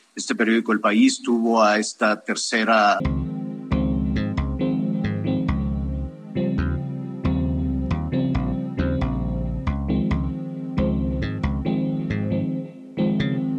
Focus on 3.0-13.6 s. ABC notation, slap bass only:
X:1
M:4/4
L:1/16
Q:1/4=68
K:Dblyd
V:1 name="Slap bass" clef=bass
D,, z2 D,,2 A,, D,, z2 A,, z D,,3 z2 | E,, z2 E,,2 D,, E,, z B,,, z E,, B,,,3 D,, z | D,, z2 D,,2 A,, D,, z2 A,, z4 D, z |]